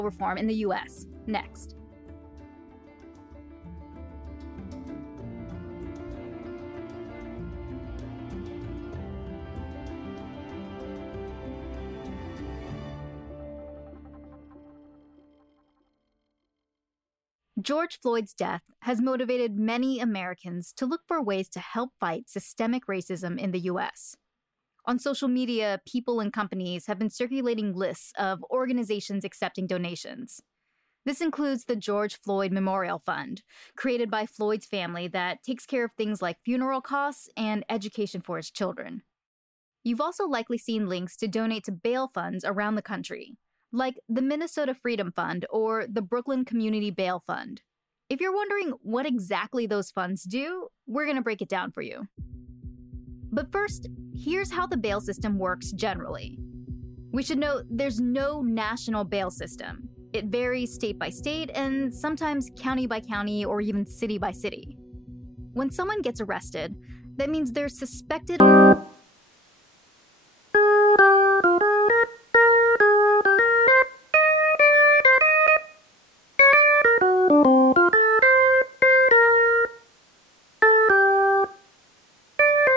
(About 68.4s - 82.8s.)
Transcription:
X:1
M:4/4
L:1/8
Q:"Swing" 1/4=134
K:Cdor
V:1 name="Tonewheel organ"
[G,CEG] z6 z | z _A2 G2 F A B | z B2 _A2 G B c | z e2 d2 c e e |
z3 _d =d B _G D | C F A c2 z c B- | B2 z4 A G- | G2 z4 d c |]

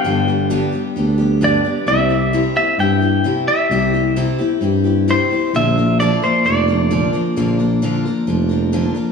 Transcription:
X:1
M:4/4
L:1/8
Q:1/4=131
K:Cmix
V:1 name="Clean electric guitar"
g2 z4 d2 | e3 e g3 e- | e2 z4 c2 | e2 d c d4- |
d6 z2 |]
V:2 name="Steel-string acoustic guitar"
[G,,D,G,=B,DG] [G,B,DG] [G,,D,G,B,DG] [G,B,DG] [G,B,DG] [G,B,DG] [G,,D,G,B,DG] [G,B,DG] | [C,G,CEG] [CEG] [C,G,CEG] [CEG] [G,CEG] [CEG] [C,G,CEG] [CEG] | [C,G,CEG] [CEG] [C,G,CEG] [CEG] [G,CEG] [CEG] [C,G,CEG] [CEG] | [B,,D,F,B,DB] [F,B,DB] [B,,D,F,B,DB] [F,B,DB] [F,B,DB] [F,B,DB] [B,,D,F,B,DB] [F,B,DB] |
[B,,D,F,B,DB] [F,B,DB] [B,,D,F,B,DB] [F,B,DB] [F,B,DB] [F,B,DB] [B,,D,F,B,DB] [F,B,DB] |]
V:3 name="Tuba" clef=bass
G,,,4 D,,4 | C,,4 G,,3 z | C,,4 G,,4 | B,,,4 F,,,4 |
B,,,3 z F,,,4 |]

